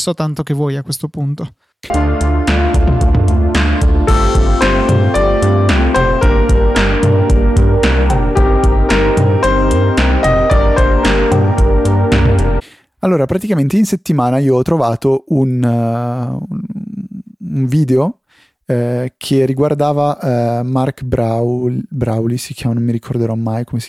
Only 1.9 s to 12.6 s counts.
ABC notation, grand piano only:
X:1
M:4/4
L:1/8
Q:1/4=112
K:Gm
V:1 name="Grand piano"
f4- f z3 | A2 c2 d2 z c | B2 B4- B z | G2 B2 c2 z e |
d c B4- B z |]